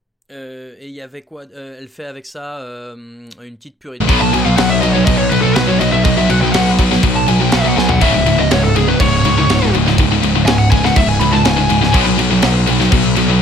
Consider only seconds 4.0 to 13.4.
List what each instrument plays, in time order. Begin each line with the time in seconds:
4.08 picked electric bass B1, distorted electric guitar B2 F#3 B3, kick, crash
4.21 distorted electric guitar B2 F#3, lead electric guitar A5
4.33 picked electric bass B1, distorted electric guitar B2 F#3, lead electric guitar G#5, crash
4.45 distorted electric guitar B2 F#3, lead electric guitar F5
4.56 picked electric bass B1, distorted electric guitar B2 F#3, lead electric guitar F#5, snare, crash
4.70 lead electric guitar E5
4.81 distorted electric guitar B2 F#3, lead electric guitar D#5, crash
4.93 distorted electric guitar B2 F#3, lead electric guitar C#5
5.05 picked electric bass B1, distorted electric guitar B2 F#3, lead electric guitar D#5, kick, crash
5.18 lead electric guitar C#5
5.29 picked electric bass B1, distorted electric guitar B2 F#3, lead electric guitar B4, crash
5.42 distorted electric guitar B2 F#3, lead electric guitar A4
5.55 picked electric bass B1, distorted electric guitar B2 F#3, lead electric guitar B4, snare, crash
5.67 distorted electric guitar B2 F#3, lead electric guitar C#5
5.80 picked electric bass B1, distorted electric guitar B2 F#3, lead electric guitar D#5, crash
5.92 distorted electric guitar B2 F#3, lead electric guitar E5
6.04 picked electric bass B1, distorted electric guitar B2 F#3, lead electric guitar D#5, kick, crash
6.17 distorted electric guitar B2 F#3, lead electric guitar E5
6.29 picked electric bass B1, distorted electric guitar B2 F#3, lead electric guitar F#5, crash
6.41 distorted electric guitar B2 F#3, lead electric guitar G5
6.52 picked electric bass B1, distorted electric guitar B2 F#3, lead electric guitar F#5, snare, crash
6.79 distorted electric guitar B2 F#3, kick, crash
6.91 distorted electric guitar B2 F#3, snare
7.03 picked electric bass B1, distorted electric guitar B2 F#3, kick, crash
7.16 lead electric guitar A5
7.28 picked electric bass B1, distorted electric guitar B2 F#3, lead electric guitar G#5, crash
7.40 distorted electric guitar B2 F#3, lead electric guitar G5
7.52 picked electric bass B1, distorted electric guitar B2 F#3, lead electric guitar F#5, snare, crash
7.61 distorted electric guitar B2 F#3, lead electric guitar E5
7.69 lead electric guitar F#5
7.76 picked electric bass B1, distorted electric guitar B2 F#3, lead electric guitar G#5, snare
7.89 distorted electric guitar B2 F#3, lead electric guitar F#5, floor tom
8.01 picked electric bass C#1, distorted electric guitar C#2 G#2 C#3, lead electric guitar E5, kick, crash
8.14 distorted electric guitar C#2 G#2
8.26 picked electric bass C#1, distorted electric guitar C#2 G#2, crash
8.38 distorted electric guitar C#2 G#2, lead electric guitar D#5
8.51 picked electric bass C#1, distorted electric guitar C#2 G#2, lead electric guitar C#5, snare, crash
8.63 lead electric guitar A4
8.75 distorted electric guitar C#2 G#2, lead electric guitar G#4, crash
8.88 distorted electric guitar C#2 G#2, lead electric guitar B4
9.00 picked electric bass C#1, distorted electric guitar C#2 G#2, lead electric guitar C#5, kick, crash
9.24 picked electric bass C#2, distorted electric guitar C#2 G#2, crash
9.38 distorted electric guitar C#2 G#2
9.48 picked electric bass C#1, distorted electric guitar C#2 G#2, snare, crash
9.62 distorted electric guitar C#2 G#2
9.74 picked electric bass C#1, distorted electric guitar C#2 G#2, crash
9.87 distorted electric guitar C#2 G#2, snare
9.98 picked electric bass C#1, distorted electric guitar C#2 G#2, kick, crash
10.12 distorted electric guitar C#2 G#2
10.22 picked electric bass C#1, distorted electric guitar C#2 G#2, crash
10.35 distorted electric guitar C#2 G#2
10.46 picked electric bass C#1, distorted electric guitar C#2 G#2, lead electric guitar G#5, snare, crash
10.59 lead electric guitar F#5
10.71 distorted electric guitar C#2 G#2, lead electric guitar G#5, kick, crash
10.84 distorted electric guitar C#2 G#2, lead electric guitar F#5, snare
10.96 picked electric bass C#1, distorted electric guitar C#2 G#2, lead electric guitar E5, kick, crash
11.08 lead electric guitar G#5
11.20 picked electric bass C#2, distorted electric guitar C#2 G#2, lead electric guitar B5, crash
11.31 distorted electric guitar C#2 G#2, lead electric guitar A5
11.44 picked electric bass C#1, distorted electric guitar C#2 G#2, lead electric guitar G#5, snare, crash
11.57 distorted electric guitar C#2 G#2
11.69 picked electric bass C#1, distorted electric guitar C#2 G#2, crash
11.81 distorted electric guitar C#2 G#2, snare
11.93 picked electric bass B1, distorted electric guitar B2 F#3 B3, kick, crash
12.06 distorted electric guitar B2 F#3
12.18 picked electric bass B1, distorted electric guitar B2 F#3, crash
12.31 distorted electric guitar B2 F#3
12.42 picked electric bass B1, distorted electric guitar B2 F#3, snare, crash
12.67 distorted electric guitar B2 F#3, crash
12.80 distorted electric guitar B2 F#3, snare
12.92 picked electric bass B1, distorted electric guitar B2 F#3, kick, crash
13.16 picked electric bass B1, distorted electric guitar B2 F#3, crash
13.30 distorted electric guitar B2 F#3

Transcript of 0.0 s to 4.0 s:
Euh, et il y avait quoi Euh, Elle fait avec ça euh, une petite purée